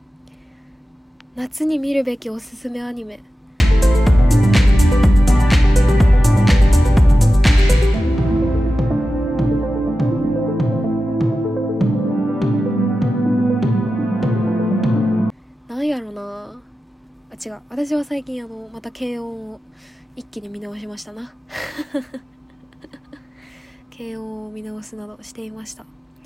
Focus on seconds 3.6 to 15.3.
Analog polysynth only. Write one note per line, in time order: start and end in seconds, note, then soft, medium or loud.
3.60 4.04 C3 medium
3.60 4.04 A3 medium
3.60 4.04 E4 loud
4.07 5.25 B2 medium
4.07 5.25 G3 medium
4.07 5.25 D4 loud
5.28 5.97 B2 medium
5.28 5.97 G3 medium
5.28 5.97 D4 loud
6.00 7.18 B2 medium
6.00 7.18 G3 medium
6.00 7.18 D4 loud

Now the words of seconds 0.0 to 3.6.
夏に見るべきおすすめアニメ。